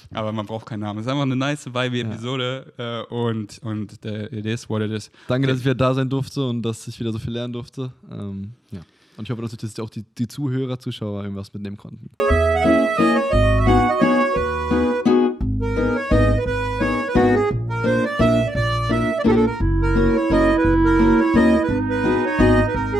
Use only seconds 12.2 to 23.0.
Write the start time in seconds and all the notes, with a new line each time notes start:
Already playing: G#4
12.27 E2 E5
12.55 F#5
12.61 A#3 C#4 E5
12.65 E4 G#4
12.97 A#3 C#4 E4 G#4 D#5
13.15 C#5
13.31 G#1 F#4 D#5
13.58 E5
13.66 B3 D#4 F#4 G#4 F#5
13.89 D#5
14.00 B3 D#4 F#4 G#4 C#5
14.34 D#2 B4
14.70 B3 D#4 F#4 G#4
15.05 B3 D#4 F#4 G#4
15.41 G#1
15.61 A#4
15.76 B3 D#4 G#4 A#4
15.95 C#5
16.10 G#1 B3 D#4 G#4 A#4 D#5
16.37 B4
16.46 G#1 B4
16.80 B3 D#4 G#4 A#4 C#5
17.08 B4
17.15 G#1 B3 D#4 F#4 G#4 A#4
17.35 G#4
17.51 A#1
17.69 A#4
17.84 A#3 D4 F4 A#4 C5
18.04 D5
18.19 A#1 A#3 D4 F4 A#4 E5
18.47 D5
18.55 A#1 D5
18.89 A#3 D4 F4 A#4 E5
19.19 D5
19.24 A#1 A#3 D4 F4 A4 A#4
19.30 G4
19.36 A4
19.46 A#4
19.60 F#1 E4
19.82 A#4
19.95 A#3 C#4 F#4 A#4
20.15 C#5
20.30 F#1 A#3 C#4 F#4 A#4 D#5
20.58 B4
20.64 F#1
20.85 A#4
20.99 A#3 C#4 F#4 A#4
21.20 C#5
21.34 D#2 A#3 C#4 F#4 A#4 D#5
21.63 B4
21.69 G#1 D#4
21.90 B4
22.04 B3 D#4 F#4 G#4
22.25 C#5
22.38 G#1 B3 D#4 F#4 G#4 D#5
22.68 B4
22.74 G#1 A#4
22.93 G#4